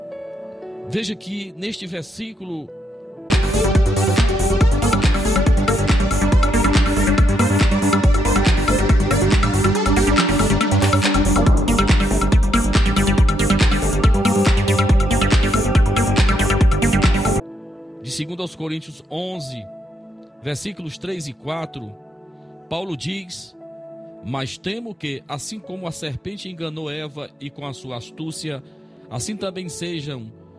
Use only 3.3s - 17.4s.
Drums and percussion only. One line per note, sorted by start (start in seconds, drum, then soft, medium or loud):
3.32 kick loud
3.32 clap loud
3.32 closed hi-hat medium
3.43 open hi-hat medium
3.54 open hi-hat loud
3.64 closed hi-hat medium
3.75 kick loud
3.75 closed hi-hat medium
3.86 closed hi-hat medium
3.96 open hi-hat loud
4.07 open hi-hat medium
4.18 kick loud
4.18 clap loud
4.18 closed hi-hat medium
4.29 closed hi-hat medium
4.39 open hi-hat loud
4.50 closed hi-hat medium
4.61 kick loud
4.61 closed hi-hat medium
4.61 high woodblock soft
4.71 closed hi-hat medium
4.82 open hi-hat loud
4.93 closed hi-hat medium
4.93 high woodblock medium
5.04 kick loud
5.04 clap loud
5.04 closed hi-hat medium
5.14 open hi-hat medium
5.14 high woodblock soft
5.25 open hi-hat loud
5.36 closed hi-hat medium
5.36 high woodblock soft
5.46 kick loud
5.46 closed hi-hat medium
5.57 closed hi-hat medium
5.68 open hi-hat loud
5.68 high woodblock medium
5.79 closed hi-hat medium
5.89 kick loud
5.89 clap loud
5.89 closed hi-hat medium
5.89 high woodblock soft
6.00 closed hi-hat medium
6.11 open hi-hat loud
6.11 high woodblock soft
6.21 closed hi-hat medium
6.32 kick loud
6.32 closed hi-hat medium
6.43 closed hi-hat medium
6.43 high woodblock medium
6.54 open hi-hat loud
6.64 closed hi-hat medium
6.64 high woodblock soft
6.75 kick loud
6.75 clap loud
6.75 closed hi-hat medium
6.86 open hi-hat medium
6.86 high woodblock soft
6.96 open hi-hat loud
7.07 closed hi-hat medium
7.18 kick loud
7.18 closed hi-hat medium
7.18 high woodblock medium
7.29 closed hi-hat medium
7.39 open hi-hat loud
7.39 high woodblock soft
7.50 open hi-hat medium
7.61 kick loud
7.61 clap loud
7.61 closed hi-hat medium
7.61 high woodblock soft
7.71 closed hi-hat medium
7.82 open hi-hat loud
7.93 closed hi-hat medium
7.93 high woodblock medium
8.04 kick loud
8.04 closed hi-hat medium
8.14 closed hi-hat medium
8.14 high woodblock soft
8.25 open hi-hat loud
8.36 closed hi-hat medium
8.36 high woodblock soft
8.46 kick loud
8.46 clap loud
8.46 closed hi-hat medium
8.57 open hi-hat medium
8.68 open hi-hat loud
8.68 high woodblock medium
8.79 closed hi-hat medium
8.89 kick loud
8.89 closed hi-hat medium
8.89 high woodblock soft
9.00 closed hi-hat medium
9.11 open hi-hat loud
9.11 high woodblock soft
9.21 closed hi-hat medium
9.32 kick loud
9.32 clap loud
9.32 closed hi-hat medium
9.43 closed hi-hat medium
9.43 high woodblock medium
9.54 open hi-hat medium
9.64 closed hi-hat medium
9.64 high woodblock soft
9.75 closed hi-hat medium
9.86 closed hi-hat medium
9.86 high woodblock soft
9.96 open hi-hat loud
10.07 closed hi-hat medium
10.18 clap loud
10.18 closed hi-hat medium
10.18 high woodblock medium
10.29 open hi-hat medium
10.39 open hi-hat loud
10.39 high woodblock soft
10.50 closed hi-hat medium
10.61 closed hi-hat medium
10.61 high woodblock soft
10.71 closed hi-hat medium
10.82 clap medium
10.82 open hi-hat loud
10.93 open hi-hat medium
10.93 high woodblock medium
11.04 clap loud
11.04 closed hi-hat medium
11.14 closed hi-hat medium
11.14 high woodblock soft
11.25 open hi-hat loud
11.36 closed hi-hat medium
11.36 high woodblock soft
11.46 kick loud
11.46 closed hi-hat medium
11.46 high woodblock soft
11.57 closed hi-hat medium
11.68 open hi-hat loud
11.79 closed hi-hat medium
11.79 high woodblock medium
11.89 kick loud
11.89 clap loud
11.89 closed hi-hat medium
12.00 open hi-hat medium
12.00 high woodblock soft
12.11 open hi-hat loud
12.21 closed hi-hat medium
12.21 high woodblock soft
12.32 kick loud
12.32 closed hi-hat medium
12.43 closed hi-hat medium
12.54 open hi-hat loud
12.54 high woodblock medium
12.64 closed hi-hat medium
12.75 kick loud
12.75 clap loud
12.75 closed hi-hat medium
12.75 high woodblock soft
12.86 closed hi-hat medium
12.96 open hi-hat loud
12.96 high woodblock soft
13.07 closed hi-hat medium
13.18 kick loud
13.18 closed hi-hat medium
13.29 closed hi-hat medium
13.29 high woodblock medium
13.39 open hi-hat loud
13.50 closed hi-hat medium
13.50 high woodblock soft
13.61 kick loud
13.61 clap loud
13.61 closed hi-hat medium
13.71 open hi-hat medium
13.71 high woodblock soft
13.82 open hi-hat loud
13.93 closed hi-hat medium
14.04 kick loud
14.04 closed hi-hat medium
14.04 high woodblock medium
14.14 closed hi-hat medium
14.25 open hi-hat loud
14.25 high woodblock soft
14.36 open hi-hat medium
14.46 kick loud
14.46 clap loud
14.46 closed hi-hat medium
14.46 high woodblock soft
14.57 closed hi-hat medium
14.68 open hi-hat loud
14.79 closed hi-hat medium
14.79 high woodblock medium
14.89 kick loud
14.89 closed hi-hat medium
15.00 closed hi-hat medium
15.00 high woodblock soft
15.11 open hi-hat loud
15.21 closed hi-hat medium
15.21 high woodblock soft
15.32 kick loud
15.32 clap loud
15.32 closed hi-hat medium
15.43 open hi-hat medium
15.54 open hi-hat loud
15.54 high woodblock medium
15.64 closed hi-hat medium
15.75 kick loud
15.75 closed hi-hat medium
15.75 high woodblock soft
15.86 closed hi-hat medium
15.96 open hi-hat loud
15.96 high woodblock soft
16.07 closed hi-hat medium
16.18 kick loud
16.18 clap loud
16.18 closed hi-hat medium
16.29 closed hi-hat medium
16.29 high woodblock medium
16.39 open hi-hat loud
16.50 closed hi-hat medium
16.50 high woodblock soft
16.61 kick loud
16.61 closed hi-hat medium
16.71 closed hi-hat medium
16.71 high woodblock soft
16.82 open hi-hat loud
16.93 closed hi-hat medium
17.04 kick loud
17.04 clap loud
17.04 closed hi-hat medium
17.04 high woodblock medium
17.14 open hi-hat medium
17.25 open hi-hat loud
17.25 high woodblock soft
17.36 closed hi-hat medium